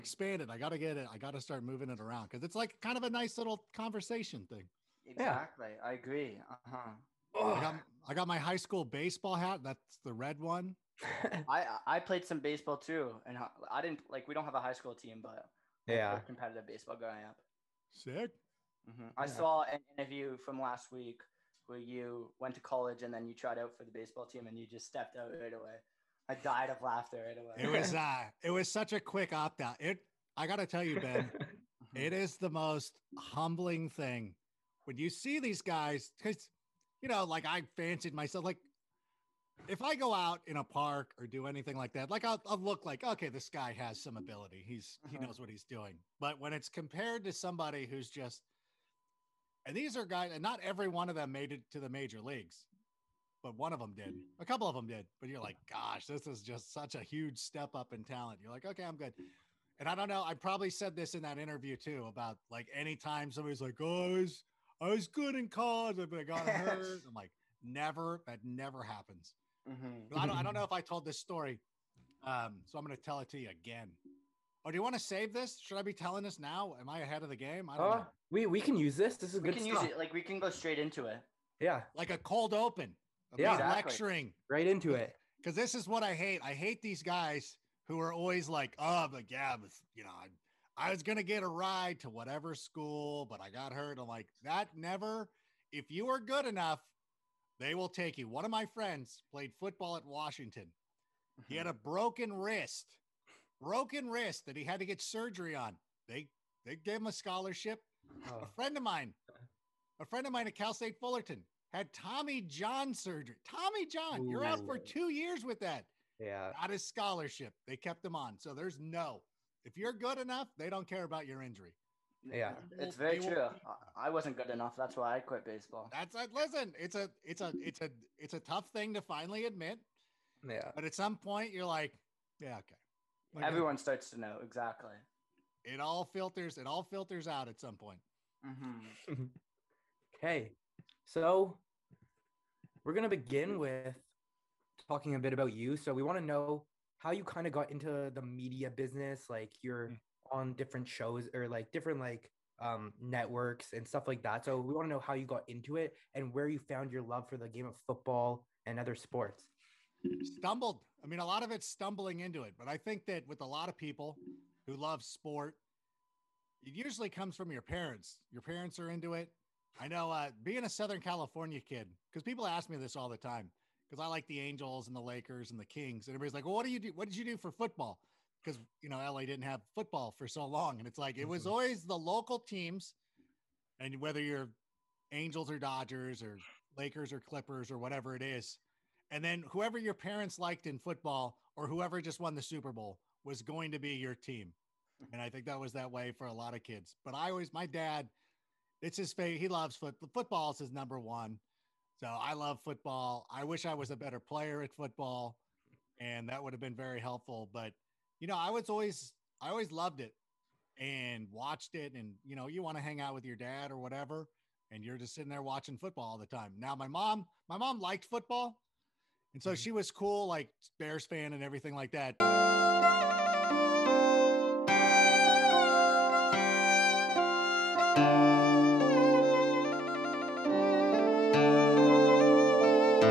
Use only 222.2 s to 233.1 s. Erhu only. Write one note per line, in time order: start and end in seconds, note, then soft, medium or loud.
222.20 222.81 F5 loud
222.82 223.04 F5 medium
223.02 223.12 D5 medium
223.10 223.19 F5 medium
223.18 223.27 D5 medium
223.26 223.34 F5 medium
223.33 223.44 D5 medium
223.43 223.51 F5 medium
223.50 223.87 D5 medium
223.85 224.47 C5 medium
224.68 225.52 G5 loud
225.50 226.11 F5 medium
226.11 226.36 F5 medium
226.34 227.09 G5 loud
227.09 227.19 G5 medium
227.17 227.77 F5 medium
227.78 227.96 F5 medium
227.97 228.82 D5 medium
228.80 229.22 C5 medium
229.23 229.66 C5 medium
229.64 229.73 D5 medium
229.72 229.81 F5 medium
229.79 229.88 D5 medium
229.87 229.96 F5 medium
229.95 230.05 D5 medium
230.04 230.15 F5 medium
230.13 230.23 D5 medium
230.22 230.29 F5 medium
230.28 230.38 D5 medium
230.36 230.46 F5 medium
230.44 230.49 D5 medium
230.50 230.95 G4 medium
230.93 231.00 A4 medium
230.98 231.08 G4 medium
231.07 231.36 A4 medium
231.35 231.78 D5 medium
231.77 232.22 C5 medium
232.20 232.64 D5 medium
232.63 233.04 A4 medium
233.05 233.10 A4 medium